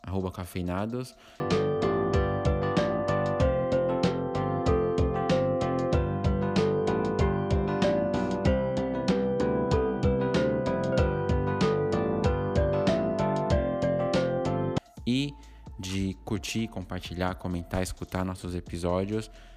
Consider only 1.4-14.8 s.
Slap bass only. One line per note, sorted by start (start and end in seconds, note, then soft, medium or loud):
1.51 1.73 G1 medium
1.82 2.15 A1 loud
2.13 2.36 G1 loud
2.45 2.68 G1 loud
2.77 3.00 A1 loud
3.08 3.31 G1 loud
3.40 3.63 F1 loud
3.71 3.94 F1 loud
4.03 4.26 F1 loud
4.35 4.57 G1 medium
4.66 4.89 F1 loud
4.98 5.21 F1 loud
5.30 5.52 G1 medium
5.61 5.84 F1 medium
5.93 6.15 G1 loud
6.24 6.47 G1 medium
6.56 6.78 G1 loud
6.87 7.10 A1 medium
7.19 7.42 G1 loud
7.51 7.73 G1 loud
7.82 8.05 A1 medium
8.14 8.36 B1 loud
8.45 8.68 C2 loud
8.77 8.99 C2 loud
9.08 9.31 C2 medium
9.40 9.63 D2 loud
9.71 9.94 C2 loud
10.03 10.26 C2 medium
10.35 10.57 D2 loud
10.66 10.89 F1 loud
10.98 11.21 G1 loud
11.29 11.52 G1 loud
11.61 11.84 G1 loud
11.93 12.25 A1 loud
12.24 12.47 G1 loud
12.56 12.79 G1 loud
12.87 13.10 A1 loud
13.19 13.42 G1 medium
13.50 13.73 F1 loud
13.82 14.05 F1 loud
14.14 14.36 F1 medium
14.45 14.68 G1 medium